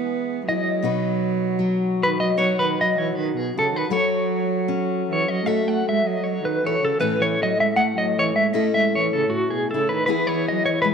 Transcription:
Already playing: steel-string acoustic guitar E3 G#3 B3 E4 G#4, cello B3, clean electric guitar G#5
0.49 cello F#3, steel-string acoustic guitar E4, clean electric guitar D#5
0.82 steel-string acoustic guitar B2 D#4 F#4 B4
1.59 steel-string acoustic guitar F#3
2.03 cello D#3, clean electric guitar B4
2.20 cello F#3, clean electric guitar D#5
2.37 cello F#3, steel-string acoustic guitar D#4 F#4 B4, clean electric guitar C#5
2.59 cello D#3, clean electric guitar B4
2.81 cello F#3, clean electric guitar D#5
2.98 cello E3, clean electric guitar C#5
3.15 cello D#3, clean electric guitar B4
3.36 cello B2, clean electric guitar G#4
3.57 cello C#3, steel-string acoustic guitar F#4, clean electric guitar A4
3.73 cello D#3, clean electric guitar B4
3.90 steel-string acoustic guitar F#3 F#4 A4, cello F#3, clean electric guitar C#5
4.68 steel-string acoustic guitar C#4
5.11 cello E3, clean electric guitar C#5
5.28 cello F#3, clean electric guitar D#5
5.44 cello A3, steel-string acoustic guitar F#4 A4, clean electric guitar E5
5.66 cello A3, clean electric guitar F#5
5.88 cello G#3, clean electric guitar E5
6.04 cello F#3, clean electric guitar D#5
6.21 cello F#3, clean electric guitar C#5
6.44 cello D#3, clean electric guitar B4
6.64 cello E3, steel-string acoustic guitar A4, clean electric guitar C#5
6.82 cello C#3, clean electric guitar A4
6.98 steel-string acoustic guitar A2 C#4 E4 A4, cello E3, clean electric guitar B4
7.20 cello E3, clean electric guitar C#5
7.41 cello F#3, clean electric guitar D#5
7.59 cello G#3, clean electric guitar E5
7.75 cello A3, steel-string acoustic guitar A3, clean electric guitar F#5
7.96 cello F#3, clean electric guitar D#5
8.19 cello E3, clean electric guitar C#5
8.35 cello G#3, clean electric guitar E5
8.53 cello A3, steel-string acoustic guitar C#4 E4 A4, clean electric guitar D#5
8.74 cello G#3, clean electric guitar E5
8.95 cello E3, clean electric guitar C#5
9.13 cello C#3, clean electric guitar A4
9.30 cello A2, clean electric guitar F#4
9.50 cello B2, clean electric guitar G#4
9.71 cello C#3, steel-string acoustic guitar E4, clean electric guitar A4
9.89 cello D#3, clean electric guitar B4
10.06 steel-string acoustic guitar E3 B3 E4 G#4, cello E3, clean electric guitar B4
10.27 cello E3, clean electric guitar C#5
10.48 cello F#3, clean electric guitar D#5
10.66 cello E3, clean electric guitar C#5
10.82 cello E3, steel-string acoustic guitar G#3, clean electric guitar B4

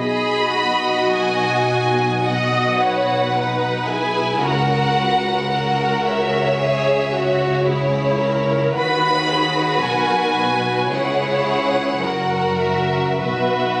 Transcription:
0.00 double bass section B1, cello section B2, viola section G#4, violin section G#4 D#5 B5
0.57 violin section F#4, viola section F#4
1.14 violin section G#5
2.24 violin section F#4 D#5 F#5, viola section D#5
2.80 violin section B4, viola section C#5
3.35 violin section D#4, viola section B4
3.87 violin section E4 G#5, viola section G#4
4.40 double bass section C#2, cello section C#3, violin section F#4 A#4 F#5, viola section A#4
4.96 viola section B4
5.50 violin section F#4 A#4, viola section A#4
6.06 violin section C#5 E5
6.58 viola section G#4, violin section G#4
7.12 viola section F#4, violin section F#4
7.66 violin section E4 C#5, viola section G#4
8.21 viola section A#4
8.75 double bass section D#2, cello section D#3, violin section F#4 B4 B5, viola section B4
9.29 viola section G#4
9.82 double bass section B1, cello section B2, viola section A#4, violin section G#5
10.36 viola section B4
10.90 double bass section C#2, cello section C#3, violin section E4 G#4 F#5, viola section C#5
12.00 double bass section F#1, cello section F#2, violin section F#4 A#4, viola section A#4
12.58 violin section E5
13.20 double bass section B1, cello section B2, violin section F#4 B4 E5, viola section B4

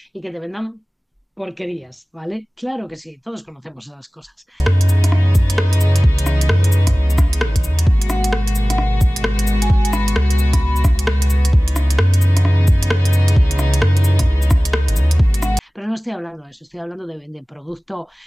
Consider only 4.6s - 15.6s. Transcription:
Already playing: string section C#3 E3 B3 D#4
4.66 sub bass F#2, cross-stick
4.81 closed hi-hat
4.89 cabasa
5.04 cross-stick, closed hi-hat
5.12 cross-stick
5.35 kick, cabasa
5.50 closed hi-hat
5.58 cross-stick
5.73 closed hi-hat
5.81 cabasa
5.96 closed hi-hat
6.04 sub bass C#2, kick
6.18 closed hi-hat
6.26 cross-stick, cabasa
6.41 closed hi-hat
6.49 sub bass F#2, cross-stick
6.64 closed hi-hat
6.72 cabasa
6.87 kick, cross-stick, closed hi-hat
6.95 sub bass C#2
7.10 cabasa
7.18 kick, cross-stick, cabasa
7.33 closed hi-hat
7.41 sub bass G#1, cross-stick
7.56 kick, closed hi-hat
7.64 sub bass E2, cabasa
7.79 closed hi-hat
7.86 sub bass G#1, string section B2 G#3 A#3 F#4, kick
8.02 closed hi-hat
8.10 vibraphone F#5, cross-stick, cabasa
8.24 closed hi-hat
8.33 cross-stick
8.47 closed hi-hat
8.55 cabasa
8.70 vibraphone F#5, cross-stick, closed hi-hat
8.78 cross-stick
9.01 kick, cabasa
9.16 closed hi-hat
9.24 cross-stick
9.39 closed hi-hat
9.47 cabasa
9.62 vibraphone G#5, closed hi-hat
9.69 sub bass G#1, string section B3, kick
9.85 closed hi-hat
9.93 vibraphone B5, cross-stick, cabasa
10.08 closed hi-hat
10.16 sub bass C#2, cross-stick
10.30 closed hi-hat
10.39 cabasa
10.53 vibraphone B5, kick, cross-stick, closed hi-hat
10.62 vibraphone B5
10.76 cabasa
10.84 kick, cross-stick, cabasa
10.99 closed hi-hat
11.07 cross-stick
11.22 closed hi-hat
11.30 cabasa
11.45 closed hi-hat
11.53 string section C#3 E3 D#4, kick
11.68 closed hi-hat
11.76 cross-stick, cabasa
11.90 closed hi-hat
11.99 sub bass F#2, cross-stick
12.14 closed hi-hat
12.22 cabasa
12.37 cross-stick, closed hi-hat
12.45 cross-stick
12.68 kick, cabasa
12.83 closed hi-hat
12.90 cross-stick
13.05 closed hi-hat
13.13 cabasa
13.28 closed hi-hat
13.36 sub bass C#2, kick
13.51 closed hi-hat
13.59 cross-stick, cabasa
13.74 closed hi-hat
13.82 sub bass F#2, cross-stick
13.97 closed hi-hat
14.04 cabasa
14.19 kick, cross-stick, closed hi-hat
14.28 sub bass C#2
14.42 cabasa
14.51 kick, cross-stick, cabasa
14.65 closed hi-hat
14.73 cross-stick
14.88 sub bass G#1, closed hi-hat
14.96 sub bass D#2, cabasa
15.11 closed hi-hat
15.19 sub bass G#1, string section B2 G#3 A#3 F#4, kick
15.34 closed hi-hat
15.42 vibraphone F#5, cross-stick, cabasa

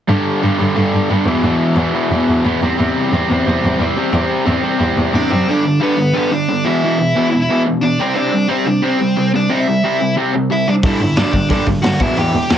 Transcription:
0.08 overdriven electric guitar G2 D3 G3, cello G2
0.42 overdriven electric guitar G2 D3 G3, cello G2
0.59 overdriven electric guitar G2 D3 G3, cello G2
0.75 overdriven electric guitar G2 D3 G3, cello G2
0.93 cello G2
1.09 cello G2, overdriven electric guitar G2 D3 G3
1.25 cello E2, overdriven electric guitar E2 B2 E3
1.43 cello E2, overdriven electric guitar E2 B2 E3
1.76 cello E2, overdriven electric guitar E2 B2 E3
1.94 overdriven electric guitar E2 B2 E3
2.11 cello E2, overdriven electric guitar E2 B2 E3
2.29 cello E2
2.44 cello E2, overdriven electric guitar E2 B2 E3
2.62 cello E2, overdriven electric guitar C3 G3 C4
2.77 cello E2, overdriven electric guitar C3 G3 C4
3.12 cello E2, overdriven electric guitar C3 G3 C4
3.29 cello E2, overdriven electric guitar C3 G3 C4
3.47 cello E2, overdriven electric guitar C3 G3 C4
3.65 cello E2
3.80 cello E2, overdriven electric guitar C3 G3 C4
3.97 overdriven electric guitar C3 G3 C4
4.13 cello E2, overdriven electric guitar C3 G3 C4
4.46 cello E2, overdriven electric guitar C3 G3 C4
4.63 overdriven electric guitar C3 G3 C4
4.79 cello E2, overdriven electric guitar C3 G3 C4
4.97 cello E2
5.13 cello E2, overdriven electric guitar C3 G3 C4, lead electric guitar D4 D5
5.29 cello F#2, overdriven electric guitar C3 G3 C4, lead electric guitar C4 C5
5.47 overdriven electric guitar G2 D3 G3, lead electric guitar D4 D5
5.64 overdriven electric guitar G2 D3
5.80 overdriven electric guitar G2 D3 G3, lead electric guitar B3 B4
5.97 overdriven electric guitar G2 D3
6.14 overdriven electric guitar G2 D3 G3, lead electric guitar B3
6.18 lead electric guitar B4
6.31 overdriven electric guitar G2 D3, lead electric guitar D4 D5
6.49 overdriven electric guitar G2 D3
6.65 overdriven electric guitar E2 B2 E3, lead electric guitar E4 E5
6.84 overdriven electric guitar E2 B2 E3
7.00 overdriven electric guitar E2 B2
7.16 overdriven electric guitar E2 B2 E3
7.32 overdriven electric guitar E2 B2
7.49 overdriven electric guitar E2 B2 E3
7.67 overdriven electric guitar E2 B2
7.81 overdriven electric guitar E2 B2, lead electric guitar D4 D5
7.99 overdriven electric guitar C3 G3 C4, lead electric guitar C4 C5
8.15 overdriven electric guitar C3 G3 C4, lead electric guitar D4 D5
8.32 overdriven electric guitar C3 G3
8.48 overdriven electric guitar C3 G3 C4, lead electric guitar C4 C5
8.65 overdriven electric guitar C3 G3, lead electric guitar D4 D5
8.82 overdriven electric guitar C3 G3 C4, lead electric guitar C4 C5
8.99 overdriven electric guitar C3 G3
9.16 overdriven electric guitar C3 G3
9.34 overdriven electric guitar C3 G3, lead electric guitar D4 D5
9.49 overdriven electric guitar C3 G3 C4, lead electric guitar E4 E5
9.67 overdriven electric guitar C3 G3
9.84 overdriven electric guitar C3 G3 C4
10.01 overdriven electric guitar C3 G3
10.16 overdriven electric guitar C3 G3 C4
10.35 overdriven electric guitar C3 G3
10.50 overdriven electric guitar C3 G3, lead electric guitar E4 E5
10.68 overdriven electric guitar C3 G3, lead electric guitar D4 D5
10.83 cello G2, overdriven electric guitar G2 D3 G3, lead electric guitar E4 E5, kick, open hi-hat
10.99 cello G2, overdriven electric guitar G2 D3
11.16 cello G2, overdriven electric guitar G2 D3 G3, lead electric guitar D4 D5, snare, open hi-hat
11.33 overdriven electric guitar G2 D3, cello G2, kick
11.49 cello G2, overdriven electric guitar G2 D3 G3, lead electric guitar D4 D5, kick, open hi-hat
11.67 overdriven electric guitar G2 D3, cello G2, kick
11.82 overdriven electric guitar G2 D3, cello G2, lead electric guitar F#4 F#5, snare, open hi-hat
12.00 cello E2, overdriven electric guitar E2 B2 E3, lead electric guitar E4 E5, kick
12.17 overdriven electric guitar E2 B2 E3, cello E2, lead electric guitar G4 G5, open hi-hat
12.33 overdriven electric guitar E2 B2, cello E2
12.49 overdriven electric guitar E2 B2 E3, cello E2, lead electric guitar E5, snare, open hi-hat
12.54 lead electric guitar E4

